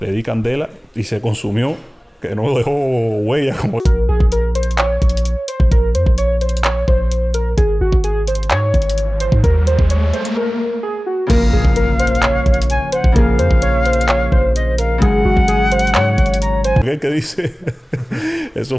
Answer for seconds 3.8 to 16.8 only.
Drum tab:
CC |------------------------------------------------|------------------------------------------------|------------------------------------------------|------------------------------------------------|
HH |x-----------x-----x-x-x-x-----x-x-x-x-----x-----|x-----x-----x-----x-x-x-x-----------x-----x-----|x-----------x-----x-x-x-x-----x-x-x-x-----x-----|x-----x-----x-----x--x--------------------------|
CP |------------------------x-----------------------|------------------------x-----------------------|------------------------x-----------------------|------------------------------------------------|
BD |o--------o--------------------o--------------o--|o--------o--------------------o-----------------|o--------o--------------------o--------------o--|o--------o--------------------------------------|

CC |x-----------------------------------------------|------------------------------------------------|------------------------------------------------|
HH |x-----------x-----x-x-x-x-----x-x-x-x-----x-----|x-----x-----x-----x-x-x-x-----------x-----x-----|x-----------x-----x-x-x-x-----x-x-x-x-----x-----|
CP |------------------------x-----------------------|------------------------x-----------------------|------------------------x-----------------------|
BD |o--------o--------------------o--------------o--|o--------o--------------------o-----------------|o--------o--------------------o--------------o--|